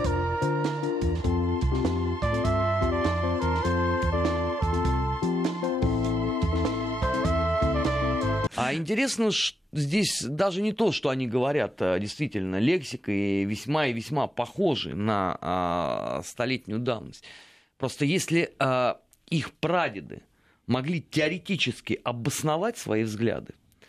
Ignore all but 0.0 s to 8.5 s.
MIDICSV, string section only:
0, 0, Header, 1, 2, 480
1, 0, Start_track
1, 0, Tempo, 600000
1, 998, Time_signature, 4, 2, 24, 8
1, 6777, End_track
2, 0, Start_track
2, 0, Title_t, "String section"
2, 0, Program_c, 0, 48
2, 0, Note_on_c, 0, 65, 74
2, 0, Note_on_c, 0, 74, 70
2, 0, Note_on_c, 0, 82, 78
2, 968, Note_off_c, 0, 82, 0
2, 970, Note_off_c, 0, 74, 0
2, 971, Note_off_c, 0, 65, 0
2, 997, Note_on_c, 0, 65, 66
2, 1000, Note_on_c, 0, 81, 66
2, 1003, Note_on_c, 0, 84, 73
2, 4630, Note_off_c, 0, 65, 0
2, 4631, Note_off_c, 0, 81, 0
2, 4633, Note_off_c, 0, 84, 0
2, 4663, Note_on_c, 0, 69, 81
2, 4665, Note_on_c, 0, 76, 82
2, 4666, Note_on_c, 0, 84, 83
2, 6777, Note_off_c, 0, 69, 0
2, 6777, Note_off_c, 0, 76, 0
2, 6777, Note_off_c, 0, 84, 0
2, 6777, End_track
0, 0, End_of_file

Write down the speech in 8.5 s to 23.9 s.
А интересно, что здесь даже не то, что они говорят, а действительно, лексика и весьма и весьма похожи на а, столетнюю давность. Просто если а, их прадеды могли теоретически обосновать свои взгляды,